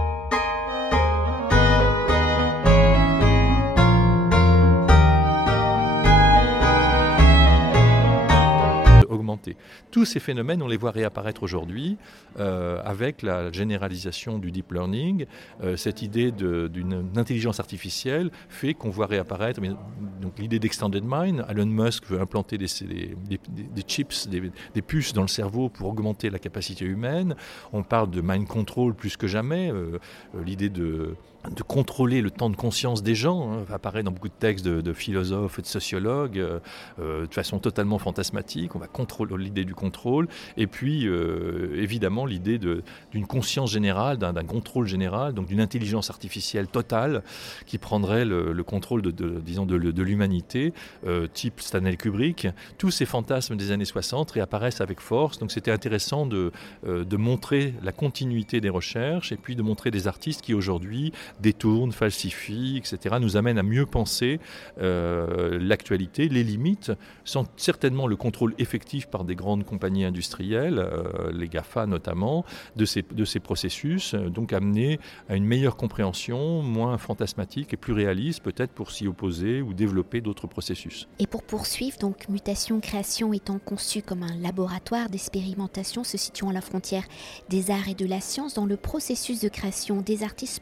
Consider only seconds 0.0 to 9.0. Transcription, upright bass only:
0.00 0.32 D#2 medium
0.32 0.71 G#1 medium
0.92 1.30 D#2 medium
1.51 1.88 G#1 medium
2.08 2.45 D#2 medium
2.65 3.01 G#1 medium
3.21 3.57 G#1 loud
3.76 4.12 A#1 loud
4.32 4.69 F2 loud
4.89 5.26 D#2 medium
5.46 5.84 A1 medium
6.04 6.41 G#1 medium
6.60 6.97 C2 medium
7.19 7.55 C#2 medium
7.74 8.10 A#1 loud
8.30 8.66 D#2 medium
8.86 9.02 A#1 loud

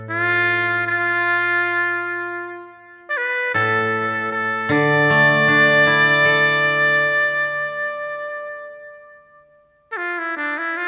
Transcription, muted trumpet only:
0.10 0.83 F4 medium
0.87 2.75 F4 medium
3.10 3.19 D5 medium
3.17 3.54 B4 medium
3.54 4.28 A4 medium
4.32 4.73 A4 medium
4.72 8.71 D5 loud
9.92 9.99 A4 medium
9.97 10.20 F4 medium
10.19 10.36 E4 medium
10.37 10.59 D4 medium
10.58 10.78 E4 medium
10.77 10.88 F4 medium

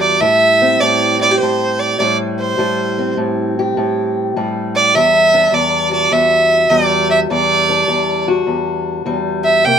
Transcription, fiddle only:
0.00 0.23 D5 medium
0.21 0.82 E5 loud
0.80 1.20 D5 medium
1.21 1.39 D5 medium
1.39 1.81 C5 medium
1.79 1.98 D5 medium
1.99 2.17 D5 medium
2.39 3.14 C5 medium
4.76 4.97 D5 loud
4.96 5.55 E5 loud
5.54 5.92 D5 medium
5.93 6.14 D5 medium
6.12 6.72 E5 medium
6.70 7.09 D5 medium
7.11 7.19 E5 loud
7.32 8.24 D5 medium
9.44 9.66 E5 medium
9.65 9.78 G5 loud

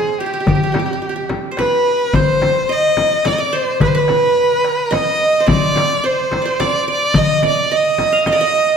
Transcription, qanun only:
0.00 0.26 G#4 medium
0.00 0.43 C5 medium
0.20 0.26 G4 medium
0.26 0.33 G4 soft
0.34 0.40 G4 soft
0.40 0.48 G4 soft
0.48 0.55 G4 soft
0.55 0.63 G4 soft
0.63 0.72 G4 soft
0.72 0.79 G4 soft
0.79 0.85 G4 soft
0.86 0.93 G4 soft
0.93 1.01 G4 soft
1.02 1.09 G4 soft
1.09 1.15 G4 soft
1.16 2.41 G4 soft
1.51 1.65 C5 soft
1.59 2.21 B4 medium
2.15 3.21 C5 medium
2.69 3.31 D#5 medium
3.25 3.38 D5 medium
3.38 4.37 D5 medium
3.53 3.87 C5 medium
3.81 3.94 B4 medium
3.95 5.04 B4 medium
4.91 5.52 D#5 medium
5.40 6.03 C5 medium
5.46 6.41 D5 medium
6.04 6.45 C5 medium
6.42 7.51 C5 medium
6.42 6.59 D5 medium
6.60 6.87 D5 medium
6.88 7.22 D5 medium
7.16 7.49 D#5 medium
7.43 7.77 D5 medium
7.71 8.27 D#5 medium
8.12 8.77 F5 medium
8.27 8.39 D#5 medium
8.33 8.47 D5 medium
8.41 8.77 D#5 medium

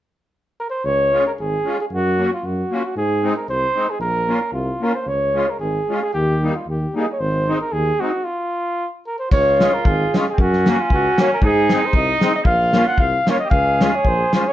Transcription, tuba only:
0.84 1.19 C#2 medium
1.39 1.57 G#1 medium
1.92 2.26 F#2 medium
2.44 2.62 F#2 medium
2.96 3.29 G#2 medium
3.48 3.66 C2 medium
3.99 4.33 A#1 medium
4.52 4.71 C2 medium
5.06 5.41 C#2 medium
5.60 5.79 G#1 medium
6.14 6.49 D#2 medium
6.67 6.85 D#2 medium
7.19 7.53 G#1 medium
7.72 7.90 D#2 medium
9.32 9.67 C#2 medium
9.85 10.04 G#1 medium
10.38 10.72 F#2 loud
10.90 11.09 C#2 medium
11.42 11.75 G#2 loud
11.93 12.12 C2 medium
12.45 12.79 A#1 medium
12.98 13.17 C2 medium
13.52 13.86 C#2 medium
14.05 14.23 A#1 medium

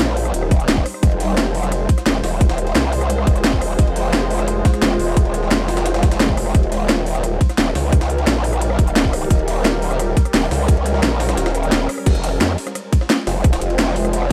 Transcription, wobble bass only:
0.00 0.33 A#1 loud
0.34 0.67 D#1 loud
0.68 0.84 D#1 medium
1.03 1.88 F1 loud
2.06 2.22 F1 loud
2.24 2.74 D#1 loud
2.75 3.26 C2 loud
3.27 3.77 F1 loud
3.79 4.64 F1 loud
4.82 4.98 F1 loud
4.99 5.50 D#1 loud
5.51 6.53 F1 loud
6.55 7.39 D#1 loud
7.58 7.74 D#1 loud
7.75 8.26 C#2 loud
8.27 8.77 A#1 loud
8.79 9.29 D#1 loud
9.30 10.15 D#1 loud
10.34 10.50 D#1 loud
10.51 11.02 C#2 loud
11.03 11.36 A#1 loud
11.37 11.70 D#1 loud
11.72 11.88 D#1 loud
12.06 12.39 F1 loud
12.41 12.57 F2 loud
13.27 13.60 F1 loud
13.62 14.32 F1 loud

